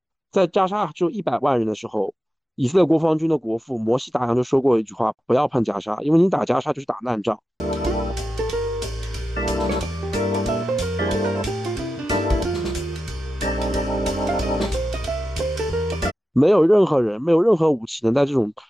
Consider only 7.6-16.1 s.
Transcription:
7.60 7.84 D2 medium
7.60 8.11 G3 medium
7.60 8.11 A#3 medium
7.60 8.11 D4 medium
7.60 8.11 E4 medium
7.60 8.11 A4 medium
7.73 ride soft
7.84 8.17 A#1 medium
7.84 8.36 G4 medium
7.84 kick soft
7.84 ride soft
8.17 8.49 A1 medium
8.17 kick soft
8.17 hi-hat pedal medium
8.17 ride medium
8.37 8.50 A4 medium
8.37 ride soft
8.49 8.82 G1 medium
8.49 8.82 A#4 medium
8.49 kick soft
8.49 ride medium
8.82 9.14 A1 medium
8.82 kick soft
8.82 hi-hat pedal medium
8.82 ride medium
9.03 ride soft
9.14 9.47 A#1 medium
9.14 kick soft
9.14 ride medium
9.36 9.79 G3 medium
9.36 9.79 A#3 medium
9.36 9.79 D4 medium
9.36 9.79 E4 medium
9.36 9.79 A4 medium
9.47 9.80 C2 medium
9.47 kick soft
9.47 hi-hat pedal medium
9.47 ride medium
9.59 snare soft
9.69 9.81 C#5 medium
9.69 snare soft
9.81 10.13 E2 medium
9.81 10.02 D5 medium
9.81 kick soft
9.81 ride medium
10.03 10.14 G4 medium
10.12 10.45 G2 medium
10.12 10.63 G3 medium
10.12 10.63 A#3 medium
10.12 10.63 D4 medium
10.12 10.63 E4 medium
10.12 10.63 A4 medium
10.12 10.35 A#4 medium
10.12 kick soft
10.12 hi-hat pedal soft
10.12 ride medium
10.34 10.47 D5 medium
10.34 ride soft
10.45 10.78 A#2 medium
10.45 10.68 E5 medium
10.45 kick soft
10.45 ride medium
10.69 10.82 C5 loud
10.78 11.11 F2 medium
10.78 11.01 A#4 medium
10.78 kick soft
10.78 hi-hat pedal medium
10.78 ride medium
10.99 11.42 G3 medium
10.99 11.42 A#3 medium
10.99 11.42 D4 medium
10.99 11.42 E4 medium
10.99 11.13 G#4 medium
10.99 11.42 C5 medium
11.11 11.44 G2 medium
11.11 11.25 A4 medium
11.11 kick soft
11.11 ride medium
11.25 11.36 A#4 medium
11.36 11.45 A4 medium
11.44 11.76 A2 medium
11.44 11.66 G4 medium
11.44 kick soft
11.44 hi-hat pedal soft
11.44 ride medium
11.64 11.77 F4 medium
11.64 ride soft
11.77 11.96 C3 medium
11.77 11.99 E4 medium
11.77 kick soft
11.77 ride medium
11.97 12.04 C3 soft
11.97 12.10 D4 medium
12.09 12.42 G2 medium
12.09 12.43 G3 medium
12.09 12.43 A#3 medium
12.09 12.43 D4 medium
12.09 12.31 D#4 medium
12.09 12.43 E4 medium
12.09 12.43 A4 medium
12.09 kick soft
12.09 snare soft
12.09 hi-hat pedal soft
12.09 ride medium
12.30 12.43 E4 medium
12.30 kick medium
12.30 ride soft
12.42 12.53 F2 medium
12.42 12.94 F4 medium
12.42 kick soft
12.42 ride medium
12.53 12.64 D#2 medium
12.53 snare soft
12.64 12.74 C2 medium
12.64 snare soft
12.75 13.07 D#2 medium
12.75 kick soft
12.75 hi-hat pedal medium
12.75 ride medium
12.96 ride soft
13.07 13.40 C2 medium
13.07 kick soft
13.07 ride medium
13.41 13.73 A#1 medium
13.41 13.72 G3 medium
13.41 13.72 C4 medium
13.41 13.73 D4 medium
13.41 13.72 D#4 medium
13.41 13.73 A4 medium
13.41 kick soft
13.41 hi-hat pedal medium
13.41 ride medium
13.61 ride soft
13.73 14.05 A1 medium
13.73 14.64 G3 medium
13.73 14.64 C4 medium
13.73 14.65 D4 medium
13.73 14.64 D#4 medium
13.73 14.65 A4 medium
13.73 kick soft
13.73 ride medium
14.06 14.38 F1 medium
14.06 kick soft
14.06 hi-hat pedal soft
14.06 ride medium
14.27 14.40 F5 medium
14.27 ride soft
14.39 14.71 A1 medium
14.39 14.61 D#5 medium
14.39 kick soft
14.39 ride medium
14.60 14.72 G4 medium
14.60 snare medium
14.71 15.03 A#1 medium
14.71 14.93 C5 medium
14.71 kick soft
14.71 hi-hat pedal medium
14.71 ride medium
14.93 15.05 D#5 medium
14.93 ride soft
15.04 15.36 C2 medium
15.04 15.36 E5 loud
15.04 kick soft
15.04 ride medium
15.36 15.68 D2 medium
15.36 kick soft
15.36 hi-hat pedal medium
15.36 ride medium
15.40 15.59 C5 medium
15.57 15.70 A4 medium
15.57 ride medium
15.69 16.01 E2 medium
15.69 15.92 A#4 medium
15.69 kick soft
15.90 16.05 D5 loud
15.90 ride soft
16.02 16.12 F2 medium
16.02 16.12 G3 medium
16.02 16.12 A#3 medium
16.02 16.12 D4 medium
16.02 16.12 E4 medium
16.02 16.12 A4 medium
16.02 16.12 E5 medium
16.02 kick soft
16.02 hi-hat pedal medium
16.02 ride medium

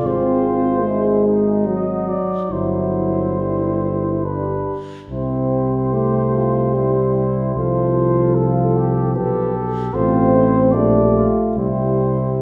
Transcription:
0.00 2.17 G#1 soft
0.00 0.82 F4 soft
0.00 1.66 G#4 soft
0.05 0.86 C4 medium
0.05 1.39 C5 soft
0.85 1.68 G#3 medium
0.85 1.25 E4 soft
1.25 2.51 D#4 soft
1.65 2.50 F#3 medium
1.65 2.33 F#4 soft
1.65 2.10 D#5 soft
2.09 2.53 D5 soft
2.50 4.73 G1 soft
2.50 3.40 F#3 medium
2.50 4.21 E4 soft
2.50 4.26 C5 soft
3.39 4.25 G3 soft
4.24 4.77 D4 soft
4.24 4.77 G4 soft
4.24 4.77 B4 soft
5.09 7.51 C2 soft
5.09 5.95 C4 medium
5.09 5.88 E4 soft
5.09 7.51 G4 soft
5.09 7.52 C5 soft
5.92 6.76 A3 medium
5.92 6.33 G4 soft
6.33 6.74 F4 soft
6.73 7.55 G3 soft
6.73 7.13 E4 soft
7.15 7.55 E4 soft
7.54 9.16 C2 soft
7.54 9.51 F3 medium
7.54 8.35 F4 soft
7.54 9.12 A4 soft
7.54 8.36 C5 soft
8.34 8.75 F4 soft
8.34 9.14 A4 soft
8.76 9.14 G4 soft
9.15 9.93 B1 soft
9.15 9.92 G4 soft
9.15 9.95 A4 soft
9.15 9.54 B4 soft
9.55 9.92 A4 soft
9.93 10.74 A1 soft
9.93 10.76 C4 medium
9.93 10.34 F4 soft
9.93 10.72 A4 soft
9.93 10.73 C5 soft
10.34 10.74 E4 soft
10.71 11.27 A#1 soft
10.71 11.59 A3 medium
10.71 11.14 D4 soft
10.71 11.38 G4 soft
10.71 11.27 D5 soft
11.15 11.56 F4 soft
11.55 12.41 C2 soft
11.55 12.41 G3 soft
11.55 12.00 E4 soft
11.55 12.41 G4 soft
11.55 12.41 C5 soft
12.01 12.41 E4 soft

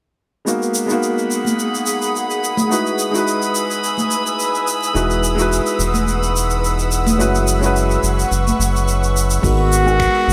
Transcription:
0.45 0.85 G#3 medium
0.45 0.87 A#3 medium
0.45 0.86 B3 medium
0.45 0.86 D#4 medium
0.45 0.86 F#4 medium
0.45 2.69 G#4 medium
0.45 2.68 F#5 medium
0.45 9.45 B5 medium
0.45 7.15 D#6 medium
0.45 shaker soft
0.63 shaker soft
0.75 shaker medium
0.86 2.66 G#3 medium
0.86 2.67 B3 medium
0.86 2.68 D#4 medium
0.86 shaker soft
0.91 2.69 A#3 medium
0.91 2.68 F#4 medium
1.03 shaker soft
1.18 shaker soft
1.31 shaker medium
1.45 high conga soft
1.45 shaker soft
1.59 shaker medium
1.75 shaker soft
1.86 shaker medium
2.02 shaker soft
2.16 shaker soft
2.30 shaker soft
2.44 shaker medium
2.57 high conga medium
2.57 shaker soft
2.69 3.09 G#3 medium
2.69 3.10 D#4 medium
2.69 3.10 E4 medium
2.69 3.11 F#4 medium
2.69 9.40 B4 medium
2.69 3.11 B4 medium
2.69 4.93 G#5 medium
2.69 9.40 E6 medium
2.69 shaker medium
2.86 shaker soft
2.99 shaker medium
3.11 4.90 G#3 medium
3.11 4.91 D#4 medium
3.11 4.92 E4 medium
3.15 4.93 F#4 medium
3.15 4.94 B4 medium
3.15 shaker soft
3.28 shaker soft
3.42 shaker soft
3.55 shaker medium
3.71 shaker soft
3.84 shaker medium
3.98 high conga medium
3.98 shaker soft
4.11 shaker medium
4.27 shaker medium
4.40 shaker soft
4.55 shaker soft
4.68 shaker medium
4.83 shaker soft
4.93 5.60 E1 medium
4.93 5.33 G#3 medium
4.93 5.34 D#4 medium
4.93 5.35 E4 medium
4.93 5.35 F#4 medium
4.93 5.35 B4 medium
4.93 9.40 F#5 medium
4.93 shaker medium
5.10 shaker soft
5.24 shaker medium
5.35 7.14 G#3 medium
5.35 7.15 D#4 medium
5.35 7.16 E4 medium
5.39 7.17 F#4 medium
5.39 7.18 B4 medium
5.39 shaker soft
5.53 shaker medium
5.66 shaker soft
5.79 7.21 E1 medium
5.79 shaker medium
5.94 high conga medium
5.94 shaker medium
6.08 shaker soft
6.23 shaker soft
6.36 shaker medium
6.50 shaker soft
6.64 shaker soft
6.79 shaker soft
6.92 shaker medium
7.07 high conga medium
7.07 shaker medium
7.17 7.98 F#1 medium
7.17 7.57 G#3 medium
7.17 7.58 C#4 medium
7.17 7.59 E4 medium
7.17 7.59 F#4 medium
7.17 7.60 B4 medium
7.17 9.41 C#6 medium
7.17 shaker medium
7.35 shaker soft
7.48 shaker medium
7.59 9.39 G#3 medium
7.59 9.40 C#4 medium
7.59 9.40 E4 medium
7.63 9.41 F#4 medium
7.63 9.42 B4 medium
7.63 shaker soft
7.76 shaker soft
7.91 shaker soft
8.03 8.25 F#1 medium
8.03 shaker medium
8.19 shaker soft
8.31 8.53 F#1 medium
8.31 shaker medium
8.47 high conga medium
8.47 shaker soft
8.60 9.38 F#1 loud
8.60 shaker medium
8.76 shaker soft
8.88 shaker soft
9.04 shaker soft
9.17 shaker medium
9.30 shaker medium
9.42 10.09 G#1 loud
9.42 9.82 G#3 medium
9.42 9.83 B3 medium
9.42 9.83 D#4 medium
9.42 9.83 F#4 medium
9.42 10.32 F#4 loud
9.42 10.32 G#4 medium
9.42 9.84 A#4 medium
9.42 10.32 F#5 medium
9.42 10.32 D#6 medium
9.42 kick medium
9.42 open hi-hat medium
9.42 shaker medium
9.73 shaker medium
9.83 10.32 G#3 medium
9.83 10.32 B3 medium
9.83 10.32 D#4 medium
9.83 low woodblock medium
9.87 10.32 F#4 medium
9.87 10.32 A#4 medium
9.87 shaker soft
9.99 finger snap medium
9.99 kick loud
9.99 open hi-hat medium
9.99 shaker soft
10.14 open hi-hat medium
10.28 10.32 G#1 medium

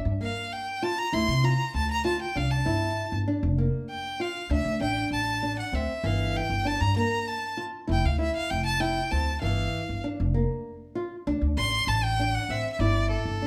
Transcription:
0.05 0.29 G2 loud
0.21 0.59 A#3 medium
0.21 0.54 F5 medium
0.53 0.84 G5 medium
0.82 1.02 F4 medium
0.82 1.00 A5 medium
0.98 1.14 A#5 loud
1.13 1.25 D2 loud
1.13 1.32 E4 medium
1.13 1.46 C6 loud
1.28 1.52 C3 medium
1.44 1.82 F4 medium
1.44 1.75 A#5 medium
1.74 2.23 D2 medium
1.74 1.89 A5 medium
1.91 2.05 A#5 loud
2.05 2.24 F4 medium
2.05 2.20 A5 medium
2.22 2.38 G5 medium
2.36 2.60 C2 medium
2.36 2.55 D4 medium
2.36 2.52 F5 medium
2.51 3.12 A5 medium
2.66 2.90 G1 medium
2.66 3.04 E4 medium
3.12 3.24 G1 medium
3.28 3.47 D4 medium
3.43 3.67 F1 loud
3.58 3.97 A#3 medium
3.90 4.22 G5 medium
4.20 4.39 F4 medium
4.20 4.51 F5 medium
4.50 4.62 D2 loud
4.50 4.70 D4 medium
4.50 4.80 E5 medium
4.65 4.77 D2 medium
4.80 5.05 A1 medium
4.80 5.20 D4 medium
4.80 5.10 G5 medium
5.11 5.59 A1 medium
5.11 5.55 A5 medium
5.43 5.62 D4 medium
5.59 5.76 F#5 medium
5.73 5.85 D2 medium
5.73 5.92 C4 medium
5.73 6.07 E5 medium
6.03 6.40 G1 loud
6.03 6.42 E3 medium
6.03 6.38 F5 medium
6.36 6.68 G5 medium
6.50 6.74 G1 medium
6.65 6.84 D4 medium
6.65 6.82 A5 loud
6.80 7.05 G2 loud
6.80 6.95 A#5 loud
6.96 7.35 A#3 medium
6.96 7.29 A#5 medium
7.27 7.58 A5 medium
7.57 7.77 F4 medium
7.87 8.01 F1 loud
7.87 8.07 E4 medium
7.92 8.07 G5 medium
8.04 8.28 D2 medium
8.04 8.19 F5 medium
8.19 8.57 E4 medium
8.19 8.34 E5 medium
8.36 8.52 F5 medium
8.50 8.99 F1 medium
8.50 8.65 G5 loud
8.65 8.81 A5 medium
8.80 8.99 E4 medium
8.80 9.13 G5 medium
9.11 9.36 D2 medium
9.11 9.30 C4 medium
9.11 9.40 A5 medium
9.41 9.67 G1 medium
9.41 9.80 E3 medium
9.41 9.99 F5 medium
9.89 10.01 G1 medium
10.04 10.23 D4 medium
10.20 10.44 F1 medium
10.34 10.73 A#3 medium
10.95 11.15 F4 medium
11.27 11.39 D2 loud
11.27 11.46 D4 medium
11.41 11.54 D2 medium
11.57 11.81 A1 medium
11.57 11.96 D4 medium
11.57 11.89 C6 loud
11.87 12.36 A1 medium
11.87 12.04 A5 medium
12.03 12.36 G5 loud
12.19 12.38 D4 medium
12.34 12.52 F#5 medium
12.49 12.61 A1 medium
12.49 12.69 C4 medium
12.49 12.72 E5 medium
12.72 12.81 E5 medium
12.79 13.16 G1 loud
12.79 13.19 E4 medium
12.79 13.10 D5 medium
13.10 13.47 A4 medium
13.25 13.47 G1 medium
13.42 13.47 D4 medium

